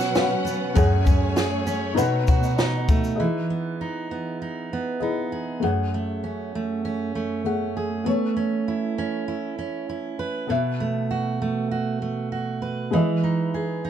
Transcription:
Already playing: string section B2 F#3 C#4 B4 F#5, steel-string acoustic guitar B2 F#3 C#4 F#4, felt piano F#4 B4 F#5
0.00 snare, shaker
0.15 steel-string acoustic guitar C#4, felt piano C#4 F#4 B4 F5, snare, shaker
0.24 felt piano F#5
0.45 steel-string acoustic guitar B3, shaker
0.74 steel-string acoustic guitar F#2 G#4, string section F#2 A3 C#5 G#5, felt piano C#4 G#4 A4, kick, shaker
0.78 felt piano F#5
1.05 steel-string acoustic guitar C#4, kick, shaker
1.36 steel-string acoustic guitar G#4, snare, shaker
1.67 steel-string acoustic guitar C#4, shaker
1.94 steel-string acoustic guitar B2, string section B2 D#4, felt piano D#4 A4 B4 F#5, shaker
2.27 steel-string acoustic guitar F#4, kick, shaker
2.43 shaker
2.58 steel-string acoustic guitar D#4, snare, shaker
2.89 steel-string acoustic guitar A3, kick, shaker
3.04 shaker
3.16 felt piano E4 G#4 D#5
3.20 steel-string acoustic guitar E3
3.50 steel-string acoustic guitar B3
3.81 steel-string acoustic guitar D#4
4.11 steel-string acoustic guitar B3
4.42 steel-string acoustic guitar D#4
4.73 steel-string acoustic guitar B3
5.00 steel-string acoustic guitar D#4, felt piano E4 G#4 D#5
5.32 steel-string acoustic guitar G#4
5.60 steel-string acoustic guitar F#2, felt piano A3 G#4
5.64 felt piano F#5
5.94 steel-string acoustic guitar A3
6.24 steel-string acoustic guitar C#4
6.55 steel-string acoustic guitar A3
6.85 steel-string acoustic guitar C#4
7.15 steel-string acoustic guitar A3
7.44 felt piano A3 G#4 F#5, steel-string acoustic guitar C#4
7.77 steel-string acoustic guitar G#4
8.04 steel-string acoustic guitar A3, felt piano B3 A4 C#5
8.37 steel-string acoustic guitar C#4
8.68 steel-string acoustic guitar E4
8.98 steel-string acoustic guitar C#4
9.28 steel-string acoustic guitar E4
9.59 steel-string acoustic guitar C#4
9.89 steel-string acoustic guitar E4
10.19 steel-string acoustic guitar B4
10.47 steel-string acoustic guitar B2, felt piano B3 A4
10.51 felt piano E5
10.80 steel-string acoustic guitar A3
11.11 steel-string acoustic guitar F#4
11.42 steel-string acoustic guitar A3
11.71 steel-string acoustic guitar F#4
12.02 steel-string acoustic guitar A3
12.32 steel-string acoustic guitar F#4
12.62 steel-string acoustic guitar B4
12.91 steel-string acoustic guitar E3, felt piano G#3 E4
12.95 felt piano D#5
13.24 steel-string acoustic guitar D#4
13.54 steel-string acoustic guitar G#4
13.85 steel-string acoustic guitar D#4

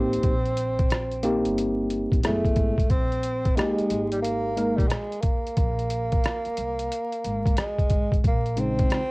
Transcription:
Already playing: upright bass A1, tine electric piano A#3 C4 D#4 G4, tenor saxophone C4
0.13 closed hi-hat
0.23 upright bass A#1, kick, closed hi-hat
0.45 closed hi-hat
0.57 closed hi-hat
0.79 kick, closed hi-hat
0.90 cross-stick, closed hi-hat
1.11 closed hi-hat
1.23 tine electric piano A#3 C4 D#4 G4, closed hi-hat
1.45 upright bass G1, closed hi-hat
1.58 closed hi-hat
1.90 closed hi-hat
2.12 upright bass A#1, kick, closed hi-hat
2.23 upright bass F#1, tine electric piano G#3 B3 E4 G#4, tenor saxophone A3, cross-stick, closed hi-hat
2.30 tine electric piano A3
2.45 kick, closed hi-hat
2.56 upright bass G#1, kick, closed hi-hat
2.78 kick, closed hi-hat
2.90 upright bass A#1, tenor saxophone C4, kick, closed hi-hat
3.12 closed hi-hat
3.23 closed hi-hat
3.45 kick, closed hi-hat
3.56 tenor saxophone G#3, tine electric piano G#3 A#3 D#4 G4, cross-stick, closed hi-hat
3.79 muted upright bass stroke, closed hi-hat
3.90 upright bass G#1, closed hi-hat
4.12 tenor saxophone G3, closed hi-hat
4.22 tenor saxophone A#3, closed hi-hat
4.57 tine electric piano G#3 A#3 D#4 A#4, closed hi-hat
4.77 upright bass A#1, tenor saxophone G3, kick, closed hi-hat
4.88 tenor saxophone G#3, cross-stick, closed hi-hat
5.12 closed hi-hat
5.22 tenor saxophone A#3, kick, closed hi-hat
5.47 closed hi-hat
5.57 upright bass A#1, kick, closed hi-hat
5.79 closed hi-hat
5.90 closed hi-hat
6.12 kick, closed hi-hat
6.24 cross-stick, closed hi-hat
6.45 muted upright bass stroke, closed hi-hat
6.57 upright bass C2, closed hi-hat
6.79 closed hi-hat
6.92 closed hi-hat
7.12 closed hi-hat
7.24 upright bass G#1, closed hi-hat
7.45 kick, closed hi-hat
7.57 tenor saxophone G#3, cross-stick, closed hi-hat
7.78 kick, closed hi-hat
7.90 upright bass G#1, kick, closed hi-hat
8.12 kick, closed hi-hat
8.24 upright bass A#1, tenor saxophone A#3, kick, closed hi-hat
8.46 closed hi-hat
8.57 tine electric piano C#3 G#3 C4 D#4, tenor saxophone C4, closed hi-hat
8.79 kick, closed hi-hat
8.90 cross-stick, closed hi-hat

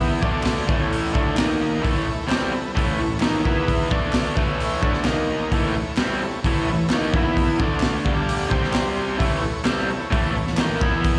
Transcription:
Already playing: overdriven electric guitar E3 B3 E4, transistor combo organ E4 B4 E5
0.00 kick, open hi-hat
0.20 overdriven electric guitar D3 A3, transistor combo organ D4 A4 D5, kick
0.25 overdriven electric guitar D4
0.43 snare, clap, open hi-hat
0.66 overdriven electric guitar A2 E3 A3, transistor combo organ E4 A4 C#5, kick
0.92 open hi-hat
1.11 overdriven electric guitar D3 A3, transistor combo organ E4 A4 C#5
1.15 overdriven electric guitar D4, kick
1.36 overdriven electric guitar D#3 A#3 D#4, transistor combo organ D#4 A#4 D#5, snare, clap, open hi-hat
1.59 transistor combo organ D#4 A#4 D#5
1.81 overdriven electric guitar A2 E3 A3, transistor combo organ E4 A4 C#5, kick, open hi-hat
2.06 transistor combo organ E4 A4 C#5, muted overdriven electric guitar stroke
2.27 overdriven electric guitar C3 G3 C4, transistor combo organ E4 A4, clap
2.31 transistor combo organ C#5, snare, open hi-hat
2.51 transistor combo organ E4 A4 B4, muted overdriven electric guitar stroke
2.74 overdriven electric guitar A2 E3 A3, transistor combo organ E4 A4 C#5, kick
2.78 open hi-hat
2.98 overdriven electric guitar A2 E3, transistor combo organ E4 A4 C#5
3.20 overdriven electric guitar D#3 A#3 D#4, transistor combo organ E4 A4 C#5, snare, clap, open hi-hat
3.44 overdriven electric guitar E3 B3 E4, transistor combo organ E4 B4 E5, kick
3.68 kick, open hi-hat
3.90 overdriven electric guitar D3 A3 D4, transistor combo organ D4 A4 D5, kick
4.13 snare, clap, open hi-hat
4.36 overdriven electric guitar A2 E3 A3, transistor combo organ E4 A4 C#5, kick
4.60 open hi-hat
4.82 overdriven electric guitar D3 A3 D4, transistor combo organ E4 A4 C#5, kick
4.94 snare
5.05 overdriven electric guitar D#3 A#3 D#4, transistor combo organ D#4 A#4 D#5, snare, clap, open hi-hat
5.29 transistor combo organ D#4 A#4 D#5
5.52 overdriven electric guitar A2 E3 A3, transistor combo organ E4 A4 C#5, kick, open hi-hat
5.75 transistor combo organ E4 A4 C#5, muted overdriven electric guitar stroke
5.97 overdriven electric guitar C3 G3 C4, transistor combo organ E4 A4 C#5, snare, clap, open hi-hat
6.20 transistor combo organ E4 A4 C#5, muted overdriven electric guitar stroke
6.44 overdriven electric guitar A2 E3 A3, transistor combo organ E4 A4 C#5, kick, open hi-hat
6.68 overdriven electric guitar A2 E3, transistor combo organ E4 A4 C#5
6.89 transistor combo organ E4 A4 C#5, snare, clap, open hi-hat
6.93 overdriven electric guitar D#3 A#3 D#4
7.13 overdriven electric guitar E3 B3 E4, transistor combo organ E4 B4 E5, kick
7.37 kick, open hi-hat
7.59 overdriven electric guitar D3 A3 D4, transistor combo organ D4 A4 D5, kick
7.80 snare, clap, open hi-hat
8.04 overdriven electric guitar G2 D3 G3, transistor combo organ D4 G4 D5, kick
8.29 open hi-hat
8.49 overdriven electric guitar C3 G3 C4, transistor combo organ C4 G4 C5, kick
8.64 snare
8.73 snare, clap, open hi-hat
8.95 transistor combo organ C4 G4 C5
9.17 overdriven electric guitar A2 E3 A3, transistor combo organ E4 A4 C#5, kick, open hi-hat
9.41 transistor combo organ E4 A4 C#5, muted overdriven electric guitar stroke
9.64 overdriven electric guitar C3 G3 C4, transistor combo organ E4 A4 E5, snare, clap, open hi-hat
9.88 transistor combo organ E4 A4 C#5, muted overdriven electric guitar stroke
10.10 overdriven electric guitar A2 E3 A3, transistor combo organ E4 A4 C#5, kick, open hi-hat
10.33 overdriven electric guitar A2 E3, transistor combo organ E4 A4 C#5
10.47 snare
10.55 overdriven electric guitar D#3, transistor combo organ E4 A4 C#5, snare, clap, open hi-hat
10.59 overdriven electric guitar A#3 D#4
10.78 overdriven electric guitar E3, transistor combo organ E4 B4 E5, kick
10.83 overdriven electric guitar B3 E4
11.04 kick, open hi-hat

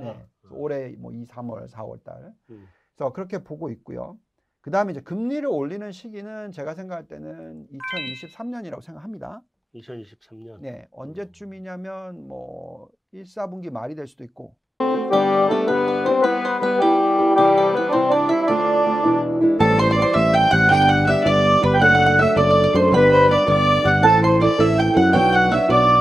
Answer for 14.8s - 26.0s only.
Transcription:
Already playing: steel-string acoustic guitar D3 A3 C4 F#4, accordion C4, fiddle C4, five-string banjo C5
14.93 steel-string acoustic guitar A3 C4 F#4
15.10 steel-string acoustic guitar G2 D3 G3 B3 D4 G4, accordion G3, fiddle G3, five-string banjo G4
15.48 steel-string acoustic guitar G3 B3 D4, accordion A3, five-string banjo A4
15.52 fiddle A3, steel-string acoustic guitar G4
15.67 steel-string acoustic guitar D3 G3 B3 D4 G4, accordion B3, five-string banjo B4
15.71 steel-string acoustic guitar G2, fiddle B3
15.88 five-string banjo B4
16.04 accordion C4, steel-string acoustic guitar G4, five-string banjo C5
16.08 steel-string acoustic guitar G3 B3 D4, fiddle C4
16.22 steel-string acoustic guitar G3 B3 E4 G4, accordion B3, fiddle B3, five-string banjo B4
16.45 five-string banjo C5
16.59 steel-string acoustic guitar G3 B3, accordion B3, fiddle B3, five-string banjo B4
16.63 steel-string acoustic guitar E4 G4
16.78 accordion G3, fiddle G3, steel-string acoustic guitar E4 G4, five-string banjo G4
16.83 steel-string acoustic guitar G3 B3
17.19 steel-string acoustic guitar B3 E4 G4
17.35 steel-string acoustic guitar C3 E3 G3 C4, accordion G3, fiddle G3, five-string banjo G4
17.39 steel-string acoustic guitar E4
17.57 five-string banjo A4
17.73 steel-string acoustic guitar E3 G3, accordion B3, fiddle B3, five-string banjo B4
17.78 steel-string acoustic guitar C4 E4
17.89 accordion C4 D4
17.93 steel-string acoustic guitar C3 E3 G3 C4 E4, fiddle C4, five-string banjo C5
18.10 accordion D4, fiddle D4, five-string banjo D5
18.29 steel-string acoustic guitar G3 C4 E4, accordion E4, fiddle E4, five-string banjo E5
18.42 accordion E4
18.47 steel-string acoustic guitar D3 A3 C4 F4, accordion D4, fiddle D4, five-string banjo D5
18.85 steel-string acoustic guitar D3 A3 C4 F4
19.03 steel-string acoustic guitar E2 B2 E3 G#3 D4 E4
19.41 steel-string acoustic guitar E3 G#3 D4 E4
19.59 fretless electric bass A1, steel-string acoustic guitar A2 E3 G3 C4 G4, accordion A4, fiddle A4, five-string banjo A5
19.79 fiddle C5, accordion C5, five-string banjo C6
19.91 fiddle D5, five-string banjo C6
19.97 steel-string acoustic guitar E3 G3 C4 G4, accordion D5
20.02 fiddle C5, five-string banjo C6
20.14 fretless electric bass A1, steel-string acoustic guitar A2 E3 G3 C4 G4, five-string banjo E5, accordion E5, fiddle E5
20.34 five-string banjo G5, accordion G5, fiddle G5
20.51 fretless electric bass A1, steel-string acoustic guitar G3 C4 G4, five-string banjo F#5, fiddle F#5, accordion F#5
20.69 fretless electric bass G1, steel-string acoustic guitar G2 D3 G3 B3 D4 G4, five-string banjo G5, fiddle G5, accordion G5
20.89 five-string banjo F#5, fiddle F#5, accordion F#5
21.07 steel-string acoustic guitar G3 B3 D4 G4, fiddle E5, five-string banjo E5, accordion E5
21.24 fretless electric bass G1, steel-string acoustic guitar G2 D3 G3 B3 D4 G4, fiddle D5, five-string banjo D5
21.28 accordion D5
21.62 fretless electric bass G1, steel-string acoustic guitar G3 B3 D4 G4, fiddle B4, accordion B4, five-string banjo B5
21.74 accordion G5
21.80 fretless electric bass F#1, steel-string acoustic guitar F#3 A3 D4 A4, fiddle F#5, accordion F#5, five-string banjo F#5
21.95 five-string banjo F#5
22.06 five-string banjo F#5
22.19 steel-string acoustic guitar F#3 A3 D4 A4, five-string banjo E5, fiddle E5, accordion E5
22.29 accordion E5
22.36 fretless electric bass F#1, steel-string acoustic guitar F#3 A3 D4 A4, five-string banjo D5, accordion D5, fiddle D5
22.51 five-string banjo D5
22.64 five-string banjo D5
22.74 fretless electric bass F#2, steel-string acoustic guitar A3 D4 A4, accordion C5, fiddle C5, five-string banjo C6
22.92 fretless electric bass G1, steel-string acoustic guitar G2 D3 G3 B3 D4 G4, fiddle B4, five-string banjo B5
22.96 accordion B4
23.11 fiddle C5
23.29 steel-string acoustic guitar G3 B3 D4 G4, fiddle D5, five-string banjo D5, accordion D5
23.46 fretless electric bass G1, steel-string acoustic guitar G2 D3 G3 B3 D4 G4, five-string banjo D5, fiddle D5, accordion D5
23.84 fretless electric bass G1, steel-string acoustic guitar G3 B3 D4 G4, five-string banjo F#5, accordion F#5, fiddle F#5
24.03 fretless electric bass A1, steel-string acoustic guitar A2 E3 C4 E4 A4, accordion A4, fiddle A4, five-string banjo A5
24.23 accordion C5, fiddle C5, five-string banjo C6
24.40 steel-string acoustic guitar E3 C4 E4 A4, five-string banjo D5, fiddle D5, accordion D5
24.58 fretless electric bass A1, steel-string acoustic guitar A2 E3 C4 E4 A4, five-string banjo E5, accordion E5, fiddle E5
24.79 accordion G5, fiddle G5, five-string banjo G5
24.95 fretless electric bass F#2, steel-string acoustic guitar C4 E4 A4, fiddle F#5, five-string banjo F#5
24.99 accordion F#5
25.13 fretless electric bass B1, steel-string acoustic guitar B2 F#3 B3 D4 F#4, five-string banjo G5, fiddle G5
25.18 accordion G5
25.33 five-string banjo F#5, fiddle F#5, accordion F#5
25.52 steel-string acoustic guitar F#3 B3 D4 F#4, five-string banjo E5, accordion E5, fiddle E5
25.69 fretless electric bass B1, steel-string acoustic guitar B2 F#3 B3 D4 F#4, five-string banjo D5, fiddle D5, accordion D5

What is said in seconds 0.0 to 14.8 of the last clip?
네. 그래서 올해 뭐 2, 3월, 4월 달. 음. 그래서 그렇게 보고 있고요. 그 다음에 이제 금리를 올리는 시기는 제가 생각할 때는 2023년이라고 생각합니다. 2023년. 네. 언제쯤이냐면 뭐 1, 4분기 말이 될 수도 있고